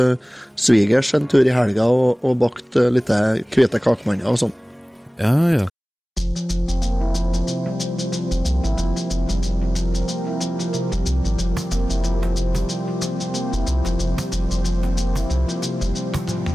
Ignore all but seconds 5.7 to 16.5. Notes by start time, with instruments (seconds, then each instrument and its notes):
6.17 sub bass F1, handpan F3, ambient pad F3 C4 G4 C5, cabasa
6.35 handpan F3, cabasa
6.49 sub bass F1, handpan F3, cabasa
6.68 sub bass F1, handpan C4, cabasa
6.82 handpan A#3, cabasa
7.01 handpan E4
7.15 handpan F3, cabasa
7.33 handpan F3, cabasa
7.47 handpan C3, cabasa
7.66 handpan G3
7.80 handpan F3, cabasa
7.98 handpan F3, cabasa
8.12 handpan F3, cabasa
8.31 sub bass F1, handpan C4, cabasa
8.45 sub bass C2, handpan A#3, cabasa
8.64 sub bass G#1, handpan E4, cabasa
8.77 sub bass F1, handpan F3, ambient pad A#4, cabasa
8.96 handpan F3, cabasa
9.10 sub bass F1, handpan C3, cabasa
9.29 sub bass F1, handpan G3, cabasa
9.43 handpan F3, cabasa
9.62 handpan F3
9.75 handpan F3, cabasa
9.94 handpan C4, cabasa
10.08 handpan A#3, cabasa
10.27 handpan E4
10.40 handpan F3, cabasa
10.59 handpan F3, cabasa
10.73 handpan C3, cabasa
10.92 sub bass F1, handpan G3, cabasa
11.06 sub bass C2, handpan F3, cabasa
11.25 sub bass G#1, handpan F3, cabasa
11.38 sub bass F1, handpan F3, ambient pad A#3 C4 C5, cabasa
11.57 handpan C4, cajon bass, cabasa
11.71 sub bass F1, handpan A#3, cajon slap, cabasa
11.90 sub bass F1, handpan E4, cabasa
12.04 handpan F3, cabasa
12.22 handpan F3, cajon slap
12.36 handpan C3, cabasa
12.55 handpan G3, cajon bass, cabasa
12.69 handpan F3, cabasa
12.88 handpan F3
13.02 handpan F3, cajon slap, cabasa
13.20 handpan C4, cabasa
13.34 handpan A#3, cabasa
13.53 sub bass F1, handpan E4, cabasa
13.67 sub bass C2, handpan F3, cabasa
13.85 sub bass F1, handpan F3, cajon slap, cabasa
13.99 sub bass F1, handpan C3, cabasa
14.18 handpan G3, cajon bass, cabasa
14.32 sub bass F1, handpan F3, cajon slap, cabasa
14.51 sub bass F1, handpan F3, cabasa
14.65 handpan F3, cabasa
14.83 handpan C4, cajon slap
14.97 handpan A#3, cabasa
15.15 handpan E4, cajon bass, cabasa
15.30 sub bass C2, handpan F3, cabasa
15.48 handpan F3, cabasa
15.62 handpan C3, cajon slap, cabasa
15.81 sub bass F1, handpan G3, cabasa
15.95 handpan F3, cabasa
16.14 handpan F3, cajon bass, cajon slap, high tom, cabasa
16.28 handpan F3, mid tom, cabasa
16.46 handpan C4, mid tom, cabasa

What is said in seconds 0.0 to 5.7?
uh, svigers en tur i helga og, og bakt uh, litt hvite kakemanner og sånn. Ja, ja.